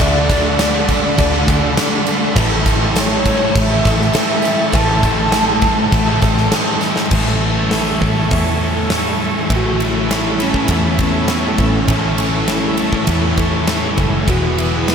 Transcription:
Already playing: A4 D5 F#5
0.00 D2 D3 A3 D4 F#4 D5 B5, kick, tambourine
0.28 D3 A3 D4 F#4, kick, tambourine, crash
0.58 D3 A3 D4 F#4, snare, tambourine, crash
0.73 A3 D4
0.87 D3 A3 D4 F#4, kick, crash
1.03 muted overdriven electric guitar stroke, muted distorted electric guitar stroke
1.17 D2 D3 A3 D4, kick, crash
1.32 A3 D4 F#4
1.47 D2 D3 A3 D4 F#4, kick, tambourine, crash
1.63 muted distorted electric guitar stroke, muted overdriven electric guitar stroke
1.77 D3 A3 D4 F#4, snare, tambourine, crash
2.06 D3 A3 D4 F#4, tambourine, crash
2.20 D4 F#4
2.25 A3 D4
2.35 A1 A2 E3 A3 C#4 A4 E5 A5 C#6, kick, tambourine, crash
2.40 E4
2.66 E3 A3 C#4, kick, tambourine, crash
2.70 E4
2.96 A2 E3 A3 C#4 E4, snare, tambourine, crash
3.00 C#5
3.09 E3 A3
3.25 A2 E3 A3 C#4, kick, crash
3.30 E4
3.41 muted distorted electric guitar stroke, muted overdriven electric guitar stroke
3.54 A1 A2 E3 A3, kick, crash
3.60 E5
3.70 E3 A3 C#4 E4
3.84 A1 A2 E3 A3 C#4, kick, tambourine, crash
3.88 E4
4.00 muted distorted electric guitar stroke, muted overdriven electric guitar stroke, snare
4.13 A2 E3 A3 E5, snare, tambourine, crash
4.18 C#4 E4
4.42 A2 E3 A3 C#4, tambourine, crash
4.47 E4
4.58 E3 A3 C#4 E4
4.63 A3
4.72 A1 A2 E3 A3 C#4 A5, kick, tambourine, crash
4.77 E4
5.03 E3 A3 C#4, kick, tambourine, crash
5.08 E4
5.32 A2 E3 A3 C#4 E4, snare, tambourine, crash
5.48 E3 A3
5.62 A2 E3 A3 C#4 E4, kick, crash
5.77 muted distorted electric guitar stroke, muted overdriven electric guitar stroke
5.91 A1 A2 E3 A3, kick, tambourine, crash
6.06 E3 A3 C#4 E4
6.20 A1 A2 E3 A3 C#4 E4, kick, tambourine, crash
6.36 muted overdriven electric guitar stroke, muted distorted electric guitar stroke, snare
6.51 A2 E3 A3 C#4 E4, snare, tambourine, crash
6.80 A2 E3 A3 C#4 E4, snare, tambourine
6.94 E3 A3 C#4 E4, snare
6.99 A3
7.10 A1 A2 E3 A3 C#4 E4 A4 E5 G#5 C#6, kick, crash
7.27 snare
7.70 A2 E3 A3 C#4 E4 A4, snare, open hi-hat
8.01 A1 A3 C#4 E4 A4, kick
8.30 E2 A2 E3 A3, kick, open hi-hat
8.89 A2 E3 A3 C#4, snare, open hi-hat
8.93 E4 A4
9.21 A3 C#4 E4 A4
9.50 A1 A2 E3 A3 A4 C#5 E5 B5, kick, ride
9.54 C#4 E4 F#4
9.78 E3 A3 C#4 E4, ride
9.83 A3
9.87 E4
10.08 A2 E3 A3 C#4, snare, ride
10.12 E4
10.39 A2 E3 A3 C#4 E4, snare, ride
10.54 kick
10.68 E2 A2 E3 A3 C#4 E4, kick, ride
10.99 A3 B3 C#4 E4, kick, ride
11.28 A2 E3 A3, snare, ride
11.32 C#4 E4
11.58 A1 C#4 E4, kick, ride
11.62 A3
11.88 A1 A2 E3 A3 C#4 E4 A5, kick, ride
12.17 E3 A3 C#4 E4, ride
12.22 A3
12.47 A2 E3 A3 C#4 E4, snare, ride
12.51 E4
12.77 A2 E3 A3 C#4 E4, ride
12.93 kick
13.07 E2 A2 E3 A3 C#4, kick, ride
13.11 E4
13.38 C#4 E4, kick, ride
13.42 A3
13.67 A2 E3 A3 C#4, snare, ride
13.72 E4
13.97 F#1 A3 C#4 E4, kick, ride
14.25 E1 E2 B2 E3 G#3 G#4 B4 E5 B5, kick, ride
14.29 B3 E4 F#4
14.56 B2 E3 B3 E4, ride
14.61 G#3
14.86 E2 B2 E3 G#3 B3 E4, snare, ride

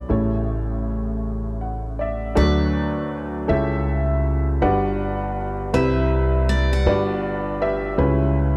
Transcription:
Already playing: B4 C#5 D5
0.09 A1 A2 C#3 G3 E4 A4 C#5
1.61 F#5
1.99 D5 E5
2.35 D2 D3 F#3 A3 D4 F#4 A4 B4 D5
3.48 C#2 C#3 G3 C#4 E4 G4 A4 E5
4.62 G1 G2 G3 D4 F#4 B4 D5 F#5
5.73 C2 C3 G3 C4 E4 B4 E5
6.49 D5
6.73 F#5
6.86 G1 G2 G3 D4 F#4 B4 D5
7.61 G4 B4 E5
7.97 C#2 C#3 G3 C#4 E4 B4

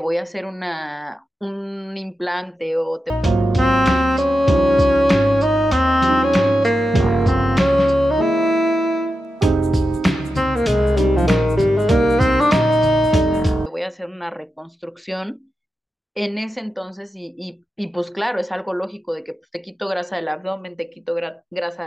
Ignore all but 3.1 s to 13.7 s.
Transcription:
Already playing: A#1 F#3 A#3 C#4 D#4 F4
3.23 G#1 F#3 A#3 F4 C5, kick, closed hi-hat
3.55 C4, kick, closed hi-hat, shaker
3.86 D2, snare, closed hi-hat
4.17 C#4, shaker
4.47 C#2 F3 G3 D#4 C5, kick, closed hi-hat
4.78 kick, shaker
5.09 G#1, snare, closed hi-hat
5.41 D#4, shaker
5.71 D#2 C4, closed hi-hat
6.02 F3 G3 D4 C5, closed hi-hat, shaker
6.09 D#4
6.24 C#4
6.33 G#1, snare, closed hi-hat
6.64 A#3, shaker
6.93 G1 C#3 F3 G3 G#3, kick, closed hi-hat
7.01 A#3
7.26 C4, kick, shaker
7.57 C#2 C#4, snare, closed hi-hat
7.78 snare
7.88 shaker
8.11 D#4
8.17 E3 G#3 A#3 E4 D#5
9.41 F1 G#3 C4 D#4 G4, kick, closed hi-hat, shaker
9.63 shaker
9.73 kick, shaker
9.94 muted upright bass stroke, shaker
10.04 C#2, snare, closed hi-hat, low conga, shaker
10.25 shaker
10.35 C4, low conga, shaker
10.56 A#3, shaker
10.66 C2 G#3, closed hi-hat, high conga, shaker
10.87 shaker
10.96 G3 G#3 C4 D#4, closed hi-hat, shaker
11.17 F3, high conga, shaker
11.27 A#1 D#3, snare, closed hi-hat, shaker
11.49 shaker
11.57 G#1 G3, high conga, low conga, shaker
11.78 G#3, shaker
11.88 C2 G3 A#3 D#4 D5, kick, closed hi-hat, shaker
12.10 shaker
12.19 C4, kick, shaker
12.40 D4, muted upright bass stroke, shaker
12.51 A#1 D#4, snare, closed hi-hat, low conga, shaker
12.72 shaker
12.82 low conga, shaker
13.03 muted upright bass stroke, shaker
13.12 F1 G3 A3 D#4 D5, kick, closed hi-hat, high conga, shaker
13.34 shaker
13.44 kick, closed hi-hat, shaker

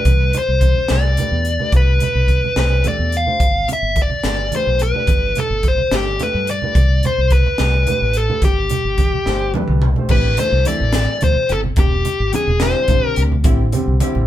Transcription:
Already playing: B4
0.05 C2, kick, closed hi-hat, high conga
0.33 closed hi-hat, low conga
0.38 C5
0.48 C2
0.61 kick, closed hi-hat, high conga
0.76 low conga
0.88 C2 A3 D4, snare, closed hi-hat
0.93 G4 B4 D5
1.05 low conga
1.17 A3 D4 G4 B4, closed hi-hat, low conga
1.32 E2
1.45 closed hi-hat
1.59 A3 D4 G4 B4, low conga
1.72 C2, kick, closed hi-hat, high conga, low conga
1.76 B4
2.00 closed hi-hat, low conga
2.15 C2
2.28 kick, closed hi-hat, low conga
2.44 low conga
2.56 C2 A3 D4 G4 C5, snare, closed hi-hat
2.60 B4
2.72 low conga
2.83 A3 D4 G4 A4, closed hi-hat, high conga, low conga
2.88 D5
2.99 E2
3.12 closed hi-hat
3.17 F5
3.26 A3 D4 G4 C5, low conga
3.40 G1, kick, closed hi-hat, high conga
3.68 closed hi-hat, low conga
3.73 E5
3.83 G1
3.96 kick, closed hi-hat, high conga
4.02 D5
4.10 low conga
4.24 G1 A3 D4 G4 B4, snare, closed hi-hat
4.38 low conga
4.52 A3 D4 G4 B4, closed hi-hat, high conga
4.56 C5
4.67 B1
4.79 B4, closed hi-hat
4.94 A3 D4 G4 D5, low conga
5.07 G1, kick, closed hi-hat, high conga
5.35 A4, closed hi-hat, low conga
5.50 G1
5.63 kick, closed hi-hat, high conga
5.68 C5
5.78 low conga
5.91 G1 A3 D4 G4 A4, snare, closed hi-hat
6.07 low conga
6.19 A3 D4 G4 A4 B4, closed hi-hat, high conga, low conga
6.35 G2
6.47 D5, closed hi-hat
6.62 A3 D4 G4 B4, low conga
6.75 C2, kick, closed hi-hat, high conga
7.03 C5, closed hi-hat, low conga
7.18 C2
7.30 B4, kick, closed hi-hat
7.46 low conga
7.58 C2 A3 D4 G4 B4, snare, closed hi-hat
7.74 low conga
7.86 A3 D4 G4 B4, closed hi-hat, high conga, low conga
8.02 A1
8.13 A4, closed hi-hat
8.28 A3 D4 G4 B4, low conga
8.42 G1 G4, kick, closed hi-hat, high conga
8.58 low conga
8.70 closed hi-hat, low conga
8.85 G1
8.98 kick, closed hi-hat, high conga
9.13 low conga
9.26 G1 A3 D4 G4 C5, snare
9.54 A3 D4 G4 B4 D5, high tom, high conga, low conga
9.68 C2, mid tom
9.82 mid tom
9.96 A3 D4 G4 C5, low conga
10.09 A1 E3 G3 A3 C4 D4 E4 G4 B4, kick, crash, high conga
10.37 E3 A3 D4 A4 C5, closed hi-hat, low conga
10.52 C2
10.65 E3 G3 A3 C4 D4 E4 G4 A4 D5, closed hi-hat, high conga, low conga
10.80 A1, low conga
10.93 G3 C4 E4 G4, snare, closed hi-hat
11.21 D2 C5, closed hi-hat, high conga, low conga
11.36 muted fretless electric bass stroke
11.49 G1 C4 E4 G4 A4, closed hi-hat
11.64 low conga
11.76 E1 G#3 C4 D4 G4, kick, closed hi-hat, high conga
12.05 closed hi-hat, low conga
12.20 G#1
12.33 G#3 C4 D4 G4 G#4, closed hi-hat, high conga, low conga
12.48 E1, low conga
12.60 D3 G3 G#3 C4 D4 E4 G4 C5, snare, closed hi-hat
12.88 G#1 D3 G3 C4 D4, kick, closed hi-hat, high conga, low conga
13.05 A#4, muted fretless electric bass stroke
13.16 D2 C4 D4 G4, closed hi-hat
13.32 low conga
13.43 A1 D3 G3 C4 E4 G4, kick, closed hi-hat, high conga
13.72 D3 G3 C4 G4, closed hi-hat, low conga
13.88 C2
14.00 D3 G3 C4 E4 G4, closed hi-hat, high conga, low conga
14.15 A1, low conga

